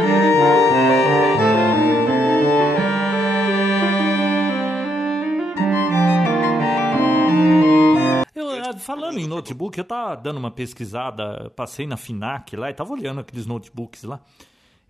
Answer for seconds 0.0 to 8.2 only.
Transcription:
<<
  \new Staff \with { instrumentName = "Violin" } { \time 4/4 \key g \minor \tempo 4 = 88 bes''2 a''4 a''4 | g''2.~ g''8 r8 | bes''16 c'''16 d'''16 ees'''16 d'''16 c'''16 bes''16 d'''16 c'''8 a''16 bes''16 c'''8 ees'''16 d'''16 | }
  \new Staff \with { instrumentName = "Violin" } { \time 4/4 \key g \minor bes'4 c''16 d''16 bes'16 d''16 c''8 bes'8 a'4 | d''2.~ d''8 r8 | r8 g'8 f'8 g'8 c'8 d'8 ees'8 f'8 | }
  \new Staff \with { instrumentName = "Viola" } { \time 4/4 \key g \minor d'16 ees'16 f'16 g'4~ g'16 a'16 f'16 ees'16 d'16 c'16 ees'16 d'16 fis'16 | bes'8 a'8 g'8 f'16 ees'16 d'8 c'8 d'8 ees'16 f'16 | d'4 bes4 ees'2 | }
  \new Staff \with { instrumentName = "Cello" } { \clef bass \time 4/4 \key g \minor g8 d8 c8 d8 a,8 bes,8 c8 d8 | g2.~ g8 r8 | g8 f8 ees8 d8 c8 f8 ees8 c8 | }
>>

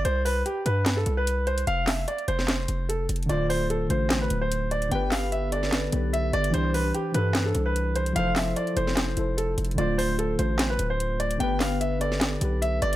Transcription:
<<
  \new Staff \with { instrumentName = "Grand piano" } { \time 4/4 \key d \dorian \tempo 4 = 148 c''8 b'8 g'8 b'8. a'8 b'8. c''8 | f''8 e''8 d''8 c''4. a'8 r8 | d''8 c''8 a'8 c''8. b'8 c''8. d''8 | g''8 f''8 e''8 d''4. e''8 d''8 |
c''8 b'8 g'8 b'8. a'8 b'8. c''8 | f''8 e''8 d''8 c''4. a'8 r8 | d''8 c''8 a'8 c''8. b'8 c''8. d''8 | g''8 f''8 e''8 d''4. e''8 d''8 | }
  \new Staff \with { instrumentName = "Synth keys" } { \time 4/4 \key d \dorian r1 | r1 | <d a f' c''>8 r16 <d a f' c''>8 r16 <d a f' c''>4. r4 | <d b g' b'>4 r8 <d b g' a'>8. r16 <d b g' b'>4 r8 |
<e d' g' c''>8 r16 <e d' g' c''>8 r16 <e d' g' a'>4. r4 | <f e' a' c''>4 r8 <f e' a' c''>8. r16 <f e' a' c''>4 r8 | <d a f' c''>8 r16 <d a f' c''>8 r16 <d a f' c''>4. r4 | <d b g' b'>4 r8 <d b g' a'>8. r16 <d b g' b'>4 r8 | }
  \new Staff \with { instrumentName = "808-style bass" } { \clef bass \time 4/4 \key d \dorian c,4 r8 g,4 c,4. | f,,4 r8 f,,4 f,,4 f,,8 | d,,4. a,,4 d,,4. | g,,2~ g,,8 b,,4 g,,8 |
c,4 r8 g,4 c,4. | f,,4 r8 f,,4 f,,4 f,,8 | d,,4. a,,4 d,,4. | g,,2~ g,,8 b,,4 g,,8 | }
  \new DrumStaff \with { instrumentName = "Drums" } \drummode { \time 4/4 hh8 hho8 hh8 hh8 <hc hh sn>8 hh8 hh8 hh16 hh16 | hh8 <hc hho sn>8 hh16 hh16 hh16 sn16 <hc hh sn>8 hh8 \tuplet 3/2 { hh16 r16 r16 hh16 hh16 hh16 } | hh8 hho8 hh8 hh8 <hc hh sn>8 hh8 hh8 hh16 hh16 | hh8 <hc hho sn>8 hh8 hh16 sn16 <hc hh sn>8 hh8 hh8 hh16 hh16 |
hh8 hho8 hh8 hh8 <hc hh sn>8 hh8 hh8 hh16 hh16 | hh8 <hc hho sn>8 hh16 hh16 hh16 sn16 <hc hh sn>8 hh8 \tuplet 3/2 { hh16 r16 r16 hh16 hh16 hh16 } | hh8 hho8 hh8 hh8 <hc hh sn>8 hh8 hh8 hh16 hh16 | hh8 <hc hho sn>8 hh8 hh16 sn16 <hc hh sn>8 hh8 hh8 hh8 | }
>>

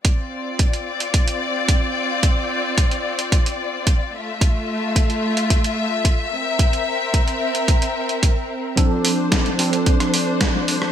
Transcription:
<<
  \new Staff \with { instrumentName = "String section" } { \time 4/4 \key d \minor \tempo 4 = 110 << { d''1~ | d''2.~ d''8 e''8~ | e''1~ | e''1 |
r1 | } \\ { <c' f'>1~ | <c' f'>2.~ <c' f'>8 <a f'>8~ | <a f'>2.~ <a f'>8 <c' bes'>8~ | <c' bes'>1 |
<d' c''>1 | } >> }
  \new Staff \with { instrumentName = "Tine electric piano" } { \time 4/4 \key d \minor r1 | r1 | r1 | r1 |
<f c' d' a'>4. <f c' d' a'>2~ <f c' d' a'>8 | }
  \new DrumStaff \with { instrumentName = "Drums" } \drummode { \time 4/4 <hh bd>4 <hh bd>16 hh8 hh16 <hh bd>16 hh8. <hh bd>4 | <hh bd>4 <hh bd>16 hh8 hh16 <hh bd>16 hh8. <hh bd>4 | <hh bd>4 <hh bd>16 hh8 hh16 <hh bd>16 hh8. <hh bd>4 | <hh bd>16 hh8. <hh bd>16 hh8 hh16 <hh bd>16 hh8 hh16 <hh bd>4 |
<hh bd>8 hho8 <hh bd sn>16 hh16 hho16 hh16 <hh bd>16 <hh ss>16 hho8 <hh bd sn>8 hho16 ss16 | }
>>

